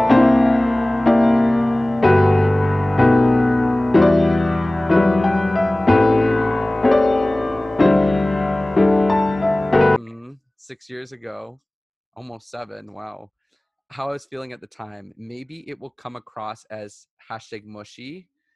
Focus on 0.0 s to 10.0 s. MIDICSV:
0, 0, Header, 1, 2, 480
1, 0, Start_track
1, 0, Tempo, 641026
1, 79, Time_signature, 6, 3, 24, 8
1, 7461, End_track
2, 0, Start_track
2, 0, Title_t, "Grand piano"
2, 0, Program_c, 0, 0
2, 0, Control_c, 0, 64, 127
2, 0, Note_on_c, 0, 34, 66
2, 0, Note_on_c, 0, 46, 68
2, 0, Note_on_c, 0, 58, 66
2, 0, Note_on_c, 0, 65, 61
2, 0, Note_on_c, 0, 69, 60
2, 0, Note_on_c, 0, 71, 60
2, 0, Note_on_c, 0, 72, 48
2, 0, Note_on_c, 0, 74, 51
2, 0, Note_on_c, 0, 76, 49
2, 0, Note_on_c, 0, 77, 58
2, 0, Note_on_c, 0, 79, 61
2, 0, Note_on_c, 0, 81, 58
2, 71, Note_off_c, 0, 58, 0
2, 71, Note_on_c, 0, 58, 79
2, 75, Note_on_c, 0, 62, 57
2, 77, Note_on_c, 0, 67, 70
2, 78, Note_on_c, 0, 36, 62
2, 78, Note_on_c, 0, 48, 65
2, 80, Note_off_c, 0, 72, 0
2, 80, Note_on_c, 0, 72, 90
2, 88, Control_c, 0, 64, 0
2, 91, Note_off_c, 0, 65, 0
2, 91, Note_off_c, 0, 79, 0
2, 92, Note_off_c, 0, 69, 0
2, 92, Note_off_c, 0, 71, 0
2, 94, Note_off_c, 0, 34, 0
2, 94, Note_off_c, 0, 46, 0
2, 94, Note_off_c, 0, 74, 0
2, 94, Note_off_c, 0, 77, 0
2, 122, Note_on_c, 0, 64, 76
2, 125, Note_off_c, 0, 62, 0
2, 189, Note_off_c, 0, 81, 0
2, 192, Note_off_c, 0, 76, 0
2, 222, Control_c, 0, 64, 127
2, 703, Note_off_c, 0, 58, 0
2, 706, Note_off_c, 0, 67, 0
2, 707, Note_off_c, 0, 72, 0
2, 728, Note_off_c, 0, 64, 0
2, 791, Note_on_c, 0, 58, 68
2, 792, Note_on_c, 0, 64, 56
2, 797, Note_on_c, 0, 67, 59
2, 800, Note_on_c, 0, 74, 70
2, 1423, Note_off_c, 0, 58, 0
2, 1424, Note_off_c, 0, 64, 0
2, 1426, Note_off_c, 0, 67, 0
2, 1428, Note_off_c, 0, 74, 0
2, 1490, Note_off_c, 0, 36, 0
2, 1490, Note_off_c, 0, 48, 0
2, 1515, Note_on_c, 0, 57, 75
2, 1516, Note_on_c, 0, 66, 66
2, 1520, Note_on_c, 0, 43, 56
2, 1521, Note_on_c, 0, 67, 66
2, 1522, Note_on_c, 0, 31, 59
2, 1525, Note_on_c, 0, 71, 77
2, 1531, Control_c, 0, 64, 0
2, 1667, Control_c, 0, 64, 127
2, 2145, Note_off_c, 0, 57, 0
2, 2146, Note_off_c, 0, 66, 0
2, 2148, Note_off_c, 0, 67, 0
2, 2150, Note_off_c, 0, 71, 0
2, 2211, Note_off_c, 0, 43, 0
2, 2212, Note_off_c, 0, 31, 0
2, 2230, Note_on_c, 0, 57, 62
2, 2230, Note_on_c, 0, 63, 58
2, 2234, Note_on_c, 0, 47, 58
2, 2235, Note_on_c, 0, 35, 56
2, 2237, Note_on_c, 0, 67, 56
2, 2239, Note_on_c, 0, 71, 69
2, 2250, Control_c, 0, 64, 0
2, 2392, Control_c, 0, 64, 127
2, 2863, Note_off_c, 0, 57, 0
2, 2863, Note_off_c, 0, 63, 0
2, 2866, Note_off_c, 0, 67, 0
2, 2867, Note_off_c, 0, 71, 0
2, 2928, Note_off_c, 0, 47, 0
2, 2929, Note_off_c, 0, 35, 0
2, 2952, Note_on_c, 0, 55, 77
2, 2955, Note_on_c, 0, 52, 61
2, 2956, Note_on_c, 0, 64, 67
2, 2958, Note_on_c, 0, 40, 64
2, 2958, Note_on_c, 0, 66, 71
2, 2958, Note_on_c, 0, 72, 65
2, 2972, Control_c, 0, 64, 0
2, 3008, Note_off_c, 0, 72, 0
2, 3008, Note_on_c, 0, 74, 82
2, 3104, Control_c, 0, 64, 127
2, 3584, Note_off_c, 0, 55, 0
2, 3586, Note_off_c, 0, 64, 0
2, 3587, Note_off_c, 0, 66, 0
2, 3612, Note_off_c, 0, 74, 0
2, 3666, Note_on_c, 0, 54, 61
2, 3669, Note_on_c, 0, 64, 58
2, 3678, Note_on_c, 0, 71, 72
2, 3716, Note_on_c, 0, 55, 61
2, 3923, Note_on_c, 0, 79, 59
2, 4146, Note_off_c, 0, 79, 0
2, 4160, Note_on_c, 0, 76, 57
2, 4302, Note_off_c, 0, 64, 0
2, 4305, Note_off_c, 0, 54, 0
2, 4306, Note_off_c, 0, 71, 0
2, 4325, Note_off_c, 0, 55, 0
2, 4368, Note_off_c, 0, 52, 0
2, 4370, Note_off_c, 0, 40, 0
2, 4384, Note_off_c, 0, 76, 0
2, 4395, Note_on_c, 0, 57, 80
2, 4400, Note_on_c, 0, 45, 63
2, 4400, Note_on_c, 0, 60, 73
2, 4402, Note_on_c, 0, 67, 71
2, 4406, Note_on_c, 0, 33, 64
2, 4408, Note_on_c, 0, 71, 86
2, 4410, Control_c, 0, 64, 0
2, 4525, Control_c, 0, 64, 127
2, 5025, Note_off_c, 0, 57, 0
2, 5028, Note_off_c, 0, 60, 0
2, 5028, Note_off_c, 0, 67, 0
2, 5031, Note_off_c, 0, 71, 0
2, 5114, Note_on_c, 0, 57, 66
2, 5121, Note_on_c, 0, 60, 62
2, 5126, Note_on_c, 0, 67, 59
2, 5128, Note_on_c, 0, 73, 57
2, 5173, Note_off_c, 0, 73, 0
2, 5177, Note_on_c, 0, 74, 73
2, 5744, Note_off_c, 0, 57, 0
2, 5748, Note_off_c, 0, 60, 0
2, 5750, Note_off_c, 0, 67, 0
2, 5776, Note_off_c, 0, 74, 0
2, 5810, Note_off_c, 0, 45, 0
2, 5813, Note_off_c, 0, 33, 0
2, 5832, Note_on_c, 0, 54, 61
2, 5837, Note_on_c, 0, 62, 67
2, 5840, Note_on_c, 0, 38, 62
2, 5840, Note_on_c, 0, 64, 68
2, 5841, Note_on_c, 0, 50, 61
2, 5845, Note_on_c, 0, 72, 83
2, 5852, Control_c, 0, 64, 0
2, 5881, Note_on_c, 0, 55, 75
2, 5885, Note_off_c, 0, 54, 0
2, 5992, Control_c, 0, 64, 127
2, 6465, Note_off_c, 0, 62, 0
2, 6467, Note_off_c, 0, 64, 0
2, 6469, Note_off_c, 0, 72, 0
2, 6487, Note_off_c, 0, 55, 0
2, 6563, Note_on_c, 0, 55, 62
2, 6566, Note_on_c, 0, 62, 58
2, 6569, Note_on_c, 0, 64, 58
2, 6574, Note_on_c, 0, 69, 69
2, 6812, Note_on_c, 0, 81, 57
2, 7030, Note_off_c, 0, 81, 0
2, 7053, Note_on_c, 0, 76, 52
2, 7188, Note_off_c, 0, 55, 0
2, 7190, Note_off_c, 0, 62, 0
2, 7191, Note_off_c, 0, 64, 0
2, 7193, Note_off_c, 0, 69, 0
2, 7249, Note_off_c, 0, 38, 0
2, 7250, Note_off_c, 0, 50, 0
2, 7270, Note_off_c, 0, 76, 0
2, 7282, Note_on_c, 0, 57, 76
2, 7283, Note_on_c, 0, 66, 71
2, 7286, Note_on_c, 0, 31, 61
2, 7286, Note_on_c, 0, 43, 60
2, 7286, Note_on_c, 0, 67, 69
2, 7290, Control_c, 0, 64, 0
2, 7292, Note_on_c, 0, 70, 67
2, 7334, Note_off_c, 0, 70, 0
2, 7344, Note_on_c, 0, 71, 83
2, 7414, Control_c, 0, 64, 127
2, 7461, Note_off_c, 0, 31, 0
2, 7461, Note_off_c, 0, 43, 0
2, 7461, Note_off_c, 0, 57, 0
2, 7461, Note_off_c, 0, 66, 0
2, 7461, Note_off_c, 0, 67, 0
2, 7461, Note_off_c, 0, 71, 0
2, 7461, End_track
0, 0, End_of_file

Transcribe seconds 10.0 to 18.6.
Mhm. Six years ago, almost seven. Wow. How I was feeling at the time. Maybe it will come across as hashtag mushy,